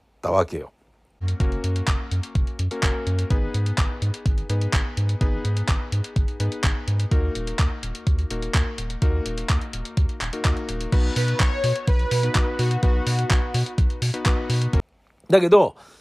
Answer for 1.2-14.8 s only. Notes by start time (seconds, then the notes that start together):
Already playing: F#2 A#3 C#4 F#4 A#4
1.28 closed hi-hat
1.40 F#1 A#3 C#4 F#4 A#4, kick, closed hi-hat
1.52 closed hi-hat
1.64 F#2, closed hi-hat
1.76 closed hi-hat
1.88 F#1, kick, clap, closed hi-hat
2.11 F#2, closed hi-hat
2.23 closed hi-hat
2.35 F#1, kick, closed hi-hat
2.47 closed hi-hat
2.59 F#2, closed hi-hat
2.71 A#3 C#4 F#4 A#4, closed hi-hat
2.83 F#1 A#3 C#4 F#4 A#4, kick, clap, closed hi-hat
3.07 F#2, closed hi-hat
3.19 closed hi-hat
3.30 G#1 B3 D#4 G#4 B4, kick, closed hi-hat
3.54 G#2, closed hi-hat
3.66 closed hi-hat
3.78 G#1, kick, clap, closed hi-hat
4.02 G#2, closed hi-hat
4.14 closed hi-hat
4.26 G#1, kick, closed hi-hat
4.38 closed hi-hat
4.49 G#2 B3 D#4 G#4 B4, closed hi-hat
4.62 closed hi-hat
4.73 G#1, kick, clap, closed hi-hat
4.97 G#2, closed hi-hat
5.09 closed hi-hat
5.21 G#1 B3 D#4 G#4 B4, kick, closed hi-hat
5.45 G#2, closed hi-hat
5.57 closed hi-hat
5.69 G#1, kick, clap, closed hi-hat
5.92 G#2, closed hi-hat
6.04 closed hi-hat
6.16 G#1, kick, closed hi-hat
6.28 closed hi-hat
6.40 G#2 B3 D#4 G#4 B4, closed hi-hat
6.52 closed hi-hat
6.64 G#1, kick, clap, closed hi-hat
6.88 G#2, closed hi-hat
7.00 closed hi-hat
7.11 D#2 A#3 D#4 F#4 A#4, kick, closed hi-hat
7.35 D#1, closed hi-hat
7.47 closed hi-hat
7.59 D#2, kick, clap, closed hi-hat
7.83 D#1, closed hi-hat
7.95 closed hi-hat
8.07 D#2, kick, closed hi-hat
8.19 closed hi-hat
8.30 D#1 A#3 D#4 F#4 A#4, closed hi-hat
8.42 closed hi-hat
8.54 D#2, kick, clap, closed hi-hat
8.78 D#1, closed hi-hat
8.90 closed hi-hat
9.02 D#2 A#3 D#4 F#4 A#4, kick, closed hi-hat
9.26 D#1, closed hi-hat
9.38 closed hi-hat
9.49 D#2, kick, clap, closed hi-hat
9.61 closed hi-hat
9.73 D#1, closed hi-hat
9.85 closed hi-hat
9.97 D#2, kick, closed hi-hat
10.09 closed hi-hat
10.21 D#1, clap, closed hi-hat
10.33 A#3 D#4 F#4 A#4, closed hi-hat
10.45 D#2 A#3 D#4 F#4 A#4, kick, clap, closed hi-hat
10.57 closed hi-hat
10.69 D#1, closed hi-hat
10.81 closed hi-hat
10.92 B1 B3 D#4 F#4 B4, kick, closed hi-hat, crash
11.16 B2 B4, open hi-hat
11.28 closed hi-hat
11.40 B1 C#5, kick, clap, closed hi-hat
11.64 B2, open hi-hat
11.76 closed hi-hat
11.88 B1 B4, kick, closed hi-hat
11.99 closed hi-hat
12.11 B2, open hi-hat
12.23 B3 D#4 F#4 B4, closed hi-hat
12.35 B1 B3 D#4 F#4 B4, kick, clap, closed hi-hat
12.59 B2 F#4, open hi-hat
12.71 closed hi-hat
12.83 B1 B3 D#4 F#4 B4, kick, closed hi-hat
13.07 B2, open hi-hat
13.19 closed hi-hat
13.30 B1, kick, clap, closed hi-hat
13.54 B2, open hi-hat
13.66 closed hi-hat
13.78 B1, kick, closed hi-hat
13.90 closed hi-hat
14.02 B2, open hi-hat
14.14 B3 D#4 F#4 B4, closed hi-hat
14.26 B1 B3 D#4 F#4 B4, kick, clap, closed hi-hat
14.49 B2, open hi-hat
14.62 closed hi-hat
14.73 F#1 A#3 C#4 F#4 A#4, kick, closed hi-hat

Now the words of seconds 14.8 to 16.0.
だけど、